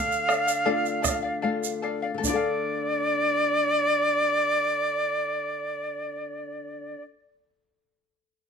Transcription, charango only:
0.00 0.27 A4 medium
0.00 0.28 D5 medium
0.00 0.29 F5 medium
0.28 0.47 A4 medium
0.28 0.47 D5 medium
0.28 0.46 F5 medium
0.47 0.64 D5 medium
0.47 0.65 F5 medium
0.65 1.01 A4 loud
0.65 1.02 D5 medium
0.65 1.02 F5 loud
1.02 1.22 A4 medium
1.02 1.23 D5 medium
1.02 1.21 F5 medium
1.22 1.41 D5 medium
1.22 1.42 F5 medium
1.42 1.81 A4 medium
1.42 1.82 D5 medium
1.42 1.82 F5 medium
1.82 2.03 A4 medium
1.82 2.02 D5 medium
1.82 2.01 F5 medium
2.02 2.24 D5 soft
2.02 2.24 F5 medium
2.18 7.02 A4 medium
2.27 7.11 D5 medium
2.35 7.20 F5 medium

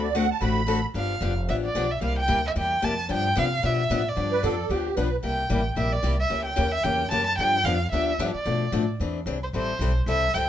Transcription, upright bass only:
0.00 0.30 D2 medium
0.41 0.84 A1 medium
0.94 1.20 G1 medium
1.21 1.47 F1 medium
1.49 1.74 A1 medium
1.75 2.00 B1 medium
2.01 2.28 C2 medium
2.29 2.55 D2 medium
2.56 2.82 E2 medium
2.83 3.09 F2 medium
3.09 3.35 G2 medium
3.37 3.62 C3 loud
3.63 3.89 B2 medium
3.90 4.16 A2 medium
4.17 4.42 G2 medium
4.43 4.69 F2 loud
4.69 4.96 D2 medium
4.97 5.23 B1 medium
5.23 5.49 C2 medium
5.50 5.76 A1 medium
5.76 6.02 A#1 medium
6.03 6.29 C2 medium
6.30 6.56 C#2 medium
6.57 6.83 D#2 medium
6.84 7.10 E2 medium
7.11 7.37 F#2 medium
7.38 7.63 G2 medium
7.64 7.90 F2 loud
7.92 8.18 D2 medium
8.19 8.33 G2 medium
8.34 muted upright bass stroke soft
8.46 8.72 B2 medium
8.72 8.98 A2 medium
9.00 9.25 E2 medium
9.26 9.52 C2 medium
9.53 9.78 A1 medium
9.79 10.05 B1 medium
10.06 10.33 C2 medium
10.34 10.49 C#2 medium

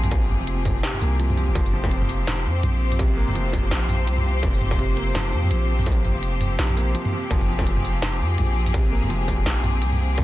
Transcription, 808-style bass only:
0.00 0.39 A#1 medium
0.40 0.83 F1 medium
1.02 1.47 C2 loud
1.48 1.55 G#1 loud
1.55 2.47 F1 loud
2.45 2.62 F2 loud
2.63 3.26 A#1 loud
3.28 3.70 F1 medium
3.71 4.08 A#1 medium
4.07 4.42 C2 medium
4.43 5.34 F1 loud
5.33 5.50 F2 medium
5.51 6.14 A#1 medium
6.15 6.58 F1 medium
6.59 6.95 A#1 medium
7.31 8.22 F1 medium
8.21 8.37 F2 loud
8.38 9.01 A#1 loud
9.03 9.45 F1 medium
9.46 9.84 A#1 medium
9.82 10.17 C2 medium
10.18 10.23 F1 loud

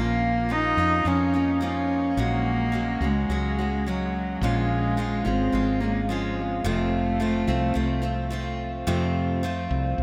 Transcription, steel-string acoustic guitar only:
0.00 0.50 A#2 medium
0.00 0.48 F3 medium
0.00 0.50 A#3 medium
0.00 0.50 C#4 medium
0.00 0.50 F4 medium
0.49 0.77 F3 medium
0.49 0.78 A#3 medium
0.49 0.78 C#4 medium
0.49 0.77 F4 medium
0.78 1.05 A#3 soft
0.78 1.06 C#4 soft
0.78 1.06 F4 medium
1.05 1.33 F3 medium
1.05 1.34 A#3 medium
1.05 1.34 C#4 medium
1.05 1.32 F4 medium
1.34 1.61 A#3 soft
1.34 1.62 C#4 soft
1.34 1.62 F4 soft
1.61 2.17 F3 medium
1.61 2.18 A#3 medium
1.61 2.18 C#4 medium
1.61 2.19 F4 medium
2.17 2.74 A#2 medium
2.17 2.71 F#3 medium
2.17 2.73 G#3 medium
2.17 2.74 C#4 medium
2.17 2.74 F#4 medium
2.72 3.01 F#3 medium
2.72 3.01 G#3 medium
2.72 3.01 C#4 medium
2.72 3.00 F#4 medium
3.02 3.29 G#3 soft
3.02 3.30 C#4 soft
3.02 3.30 F#4 medium
3.30 3.58 F#3 medium
3.30 3.58 G#3 medium
3.30 3.58 C#4 medium
3.30 3.57 F#4 medium
3.59 3.86 G#3 soft
3.59 3.87 C#4 soft
3.59 3.86 F#4 soft
3.87 4.42 F#3 medium
3.87 4.42 G#3 medium
3.87 4.43 C#4 medium
3.87 4.43 F#4 medium
4.43 4.98 A#2 medium
4.43 4.97 F3 medium
4.43 4.97 G#3 medium
4.43 4.98 C#4 medium
4.43 4.99 F4 medium
4.97 5.25 F3 medium
4.97 5.26 G#3 medium
4.97 5.24 C#4 medium
4.97 5.24 F4 medium
5.25 5.52 G#3 soft
5.25 5.53 C#4 medium
5.25 5.53 F4 medium
5.52 5.81 F3 medium
5.52 5.81 G#3 medium
5.52 5.81 C#4 medium
5.52 5.79 F4 medium
5.80 6.09 G#3 soft
5.80 6.09 C#4 soft
5.80 6.09 F4 soft
6.09 6.65 F3 medium
6.09 6.65 G#3 medium
6.09 6.65 C#4 medium
6.09 6.66 F4 medium
6.64 7.20 F2 medium
6.64 7.20 C3 medium
6.64 7.19 F3 medium
6.64 7.19 A3 medium
6.64 7.20 C4 medium
6.64 7.21 F4 medium
7.20 7.48 F3 medium
7.20 7.47 A3 medium
7.20 7.47 C4 medium
7.20 7.46 F4 medium
7.47 7.73 F3 medium
7.47 7.74 A3 medium
7.47 7.74 C4 medium
7.47 7.75 F4 medium
7.74 8.03 F3 medium
7.74 8.02 A3 medium
7.74 8.02 C4 medium
7.74 8.01 F4 medium
8.02 8.29 F3 soft
8.02 8.30 A3 medium
8.02 8.31 C4 medium
8.02 8.31 F4 medium
8.30 8.86 F3 medium
8.30 8.86 A3 medium
8.30 8.87 C4 medium
8.30 8.87 F4 medium
8.87 9.43 F2 medium
8.87 9.43 C3 medium
8.87 9.42 F3 medium
8.87 9.43 A3 medium
8.87 9.43 C4 medium
8.87 9.43 F4 medium
9.43 10.03 F3 medium
9.43 10.03 A3 medium
9.43 10.03 C4 medium
9.43 10.03 F4 medium

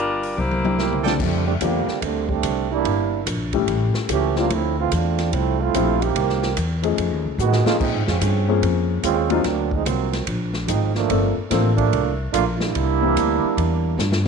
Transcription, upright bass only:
0.00 0.33 G1 medium
0.37 1.16 C2 medium
1.19 1.60 F2 medium
1.61 1.86 E2 medium
1.87 muted upright bass stroke soft
2.02 2.42 D2 medium
2.43 2.83 C2 medium
2.84 3.25 G1 medium
3.26 3.66 A#1 medium
3.67 3.93 A1 medium
4.09 4.49 C#2 medium
4.50 4.90 D2 medium
4.92 5.32 E2 medium
5.33 5.73 C2 medium
5.74 6.14 A#1 medium
6.15 6.55 C2 medium
6.57 6.97 E2 medium
6.98 7.11 F2 medium
7.11 7.24 D#2 medium
7.25 7.38 C#2 medium
7.38 7.64 A2 medium
7.66 muted upright bass stroke soft
7.80 7.94 A#2 medium
7.94 8.07 G#2 medium
8.07 8.20 F2 medium
8.21 8.61 G2 medium
8.62 9.02 F2 medium
9.04 9.44 D#2 medium
9.45 9.85 D2 medium
9.85 10.26 C2 medium
10.27 10.67 A#1 medium
10.68 11.08 G#1 medium
11.10 11.35 G1 medium
11.37 muted upright bass stroke soft
11.51 11.91 A1 loud
11.92 12.32 C2 medium
12.33 12.73 A#1 medium
12.75 13.15 C2 medium
13.16 13.41 D2 medium
13.44 muted upright bass stroke soft
13.57 13.97 E2 medium
13.98 14.27 G2 medium

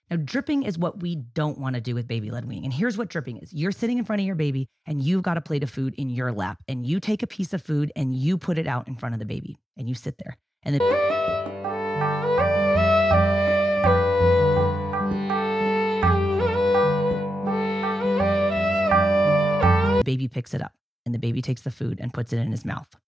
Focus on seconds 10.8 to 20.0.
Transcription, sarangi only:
10.80 10.94 B4 medium
10.92 11.12 D5 medium
11.10 11.28 E5 medium
11.69 12.24 A4 medium
12.23 12.41 B4 medium
12.40 12.78 D5 medium
12.77 13.15 E5 medium
13.13 13.88 D5 medium
13.87 14.95 B4 medium
15.32 16.04 A4 medium
16.03 16.41 G4 medium
16.40 16.48 B4 medium
16.46 16.56 A4 medium
16.54 17.12 B4 medium
17.48 18.02 A4 medium
18.01 18.20 B4 medium
18.18 18.53 D5 medium
18.53 18.90 E5 medium
18.88 19.63 D5 medium
19.61 19.79 A4 medium
19.79 19.93 A#4 medium
19.93 20.02 B4 medium

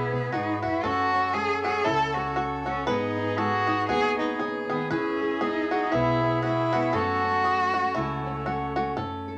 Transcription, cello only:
0.00 0.34 B3 loud
0.32 0.63 D#4 medium
0.63 0.86 E4 medium
0.84 1.35 F#4 loud
1.34 1.63 G#4 loud
1.63 1.86 G#4 loud
1.84 2.16 A4 loud
2.14 2.36 F#4 medium
2.69 2.87 C#4 medium
2.88 3.40 D#4 medium
3.38 3.88 F#4 loud
3.89 4.17 G#4 loud
4.19 4.38 D#4 medium
4.70 4.89 B3 medium
4.92 5.45 C#4 medium
5.43 5.71 D#4 medium
5.72 5.94 D#4 medium
5.93 6.43 E4 loud
6.45 6.96 E4 loud
6.95 8.47 F#4 loud

